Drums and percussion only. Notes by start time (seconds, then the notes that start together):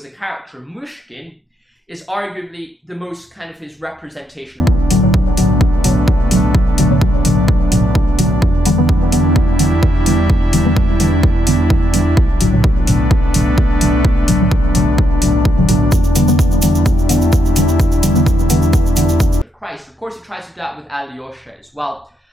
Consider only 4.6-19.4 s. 4.67 kick
4.91 open hi-hat
5.14 kick
5.37 open hi-hat
5.61 kick
5.84 open hi-hat
6.08 kick
6.31 open hi-hat
6.55 kick
6.78 open hi-hat
7.01 kick
7.25 open hi-hat
7.48 kick
7.72 open hi-hat
7.95 kick
8.19 open hi-hat
8.42 kick
8.65 open hi-hat
8.89 kick
9.12 open hi-hat
9.36 kick
9.59 open hi-hat
9.83 kick
10.06 open hi-hat
10.30 kick
10.53 open hi-hat
10.76 kick
11.00 open hi-hat
11.23 kick
11.47 open hi-hat
11.70 kick
11.94 open hi-hat
12.17 kick
12.41 open hi-hat
12.64 kick
12.87 open hi-hat
13.11 kick
13.34 open hi-hat
13.58 kick
13.81 open hi-hat
14.05 kick
14.28 open hi-hat
14.51 kick
14.75 open hi-hat
14.98 kick
15.22 open hi-hat
15.45 kick
15.69 open hi-hat
15.92 kick, shaker
16.04 shaker
16.16 open hi-hat, shaker
16.28 shaker
16.39 kick, shaker
16.51 shaker
16.62 open hi-hat, shaker
16.75 shaker
16.86 kick, shaker
16.99 shaker
17.09 open hi-hat, shaker
17.22 shaker
17.32 kick, shaker
17.46 shaker
17.56 open hi-hat, shaker
17.68 shaker
17.80 kick, shaker
17.92 shaker
18.03 open hi-hat, shaker
18.15 shaker
18.26 kick, shaker
18.39 shaker
18.50 open hi-hat, shaker
18.62 shaker
18.73 kick, shaker
18.86 shaker
18.96 open hi-hat, shaker
19.09 shaker
19.20 kick, shaker
19.33 shaker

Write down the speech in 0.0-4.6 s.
the character Mushkin is arguably the most kind of his representation